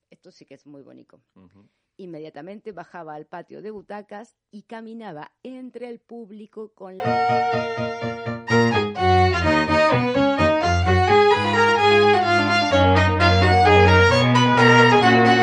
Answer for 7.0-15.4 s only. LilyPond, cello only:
\new Staff \with { instrumentName = "Cello" } { \clef bass \time 3/4 \key aes \dorian \tempo 4 = 128 bes,8 bes,8 bes,8 bes,8 bes,8 bes,8 | bes,8 aes,8 ges,8. f,16 ees,8 ees,8 | ces8 des,8 ees,8 f,8 ges,8 aes,8 | aes,4 aes,4 aes,4 |
ges,4 ges,4 ges,4 | ces4 ces4 bes,4 | }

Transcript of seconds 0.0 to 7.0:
esto sí que es muy bonito. Inmediatamente bajaba al patio de butacas y caminaba entre el público con